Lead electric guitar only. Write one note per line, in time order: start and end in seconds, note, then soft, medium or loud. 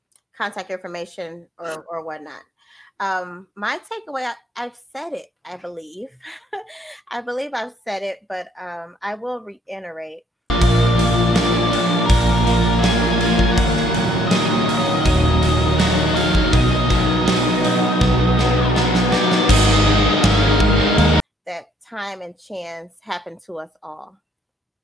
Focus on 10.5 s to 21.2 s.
10.50 11.33 D5 medium
11.35 12.05 D5 medium
12.06 12.43 A#4 medium
12.44 12.83 A#4 medium
12.79 13.51 G#5 medium
13.52 14.31 F#5 loud
14.27 15.00 D#5 loud
15.01 15.80 D#5 medium
15.78 16.15 F#5 medium
16.15 16.54 F5 medium
16.53 18.71 D#5 medium
19.12 19.49 D5 medium
19.49 20.25 D#5 medium
20.25 20.98 F5 loud
20.99 21.20 F#5 medium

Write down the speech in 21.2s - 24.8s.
that time and chance happen to us all.